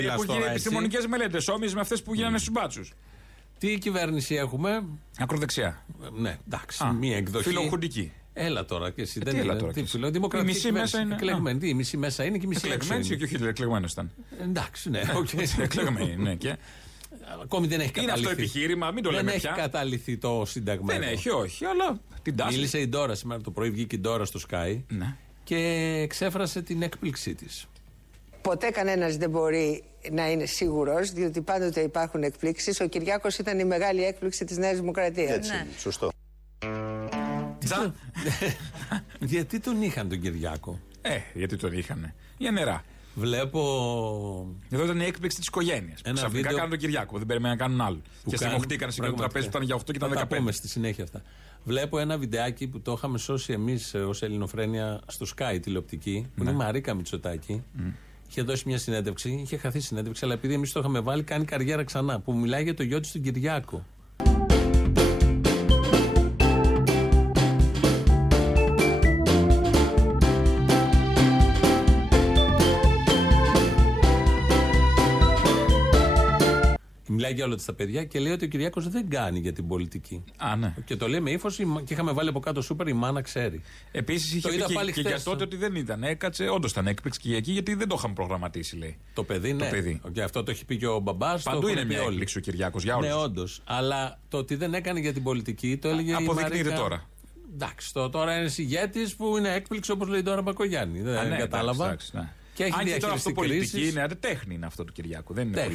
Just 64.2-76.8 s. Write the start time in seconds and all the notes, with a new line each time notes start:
Already playing: C4 E4 G4
64.26 E1, kick, closed hi-hat, high conga
64.49 F1 C4 F4 A4, kick, snare, closed hi-hat, tambourine
64.73 kick, closed hi-hat, muted conga
64.85 F1
64.96 C4 F4 A4, snare, closed hi-hat, tambourine, high conga
65.00 C5 F5
65.20 F1, kick, closed hi-hat
65.44 F2 C4 F4 A4, snare, closed hi-hat, tambourine, muted conga
65.69 C2 C5, kick, closed hi-hat, muted conga, low conga
65.82 snare
65.88 A#1 C4 C5, high conga
65.93 F4 A4 C5 F5, snare, closed hi-hat, tambourine
66.16 B1 F4, kick, closed hi-hat, high conga
66.40 C2 C3 C4 E4 G4 A4, kick, snare, closed hi-hat, tambourine, muted conga
66.64 kick, closed hi-hat
66.76 C2
66.87 C4 E4 G4 C5 E5, snare, closed hi-hat, tambourine, high conga
67.12 C2, kick, closed hi-hat
67.35 C3 C4 E4 G4, snare, closed hi-hat, tambourine, muted conga
67.59 kick, closed hi-hat, muted conga, low conga
67.72 C2, snare
67.83 C2 E4 G4 A4 C5 E5, snare, closed hi-hat, tambourine, high conga
68.07 C#2 E4 G4, kick, closed hi-hat, high conga
68.31 D2 D3 D4 F4 A4, kick, snare, closed hi-hat, tambourine, muted conga
68.56 A4, kick, closed hi-hat
68.67 D2
68.78 D4 F4 G4 A4 D5 F5, snare, closed hi-hat, tambourine, high conga
69.02 D2 E4, kick, closed hi-hat
69.26 F2 D4 F4 A4, snare, closed hi-hat, tambourine, muted conga, low conga
69.50 muted upright bass stroke, kick, closed hi-hat, muted conga, low conga
69.62 A1, snare
69.73 D2 D4 F4 A4 D5 F5, snare, closed hi-hat, tambourine, high conga
69.97 D2, kick, closed hi-hat, high conga
70.10 C2
70.21 C2 C3 C4 E4 G4 G5, kick, snare, closed hi-hat, tambourine, muted conga
70.45 kick, closed hi-hat, muted conga
70.57 C2
70.68 C4 E4 G4 C5 E5, snare, closed hi-hat, tambourine, high conga
70.92 C2, kick, closed hi-hat
71.16 C3 C4 E4 G4, snare, closed hi-hat, tambourine, muted conga
71.40 G1, kick, closed hi-hat, muted conga, low conga
71.53 snare
71.63 D#1 C4 E4 G4 C5, snare, closed hi-hat, tambourine, high conga
71.67 G4 E5
71.87 E1, kick, closed hi-hat, high conga
72.12 F1 C4 F4 A4 A5, kick, snare, closed hi-hat, tambourine, muted conga
72.35 D5, kick, closed hi-hat, muted conga
72.48 F1
72.58 C4 F4 A4 C5 F5, snare, closed hi-hat, tambourine, high conga
72.62 A4
72.83 F1 A4, kick, closed hi-hat
73.07 F2 C4 F4 A4, snare, closed hi-hat, tambourine, muted conga
73.11 C5
73.31 C2, kick, closed hi-hat, muted conga, low conga
73.44 snare
73.53 A#1 C4 F4 A4 C5, snare, closed hi-hat, tambourine, high conga
73.57 A4 F5
73.78 B1, kick, closed hi-hat, high conga
74.02 C2 C3 C4 E4 G4 B4 B5, kick, snare, closed hi-hat, tambourine, muted conga
74.26 kick, closed hi-hat
74.37 C2
74.49 C4 E4 G4 C5 E5, snare, closed hi-hat, tambourine, high conga
74.73 C2, kick, closed hi-hat
74.97 C3 C4 E4 G4, snare, closed hi-hat, tambourine, muted conga
75.21 G1 E5, kick, closed hi-hat, muted conga, low conga
75.35 snare
75.44 C2 C4 E4 G4 A4 C5 D5 E5, snare, closed hi-hat, tambourine, high conga
75.68 C#2 C5, kick, closed hi-hat, high conga
75.93 D2 D3 D4 F4 A4 E5 A5, kick, snare, closed hi-hat, tambourine, muted conga
76.16 kick, closed hi-hat, muted conga
76.28 D2
76.40 D4 F4 A4 D5 F5, snare, closed hi-hat, tambourine, high conga
76.63 D2, kick, closed hi-hat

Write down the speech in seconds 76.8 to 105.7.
Μιλάει για όλα τα παιδιά και λέει ότι ο Κυριάκος δεν κάνει για την πολιτική. Α, ναι. Και το λέει με ύφο και είχαμε βάλει από κάτω σούπερ η μάνα ξέρει. Επίσης είχε Το είδα πει και, πάλι και χθες. για τότε ότι δεν ήταν. Έκατσε, όντως ήταν έκπληξη και για εκεί γιατί δεν το είχαμε προγραμματίσει, λέει. Το παιδί, ναι. παιδί. Και αυτό το έχει πει και ο μπαμπάς. Παντού είναι μια έκπληξη ο Κυριάκος για όλους. Ναι, όντως. Αλλά το ότι δεν έκανε για την πολιτική το έλεγε. η αποδεικνύεται Μαρίκα. τώρα. Εντάξει, το, τώρα είναι ηγέτη που είναι έκπληξη όπως λέει τώρα Μπακογιάννη. Δεν Α, ναι, κατάλαβα. Εντάξει, εντάξει, ναι. Και έχει Αν και τώρα αυτό διαχειριστεί πολιτική κρίσεις. είναι, άντε, τέχνη είναι αυτό του Κυριάκου. Δεν είναι Τέχνη.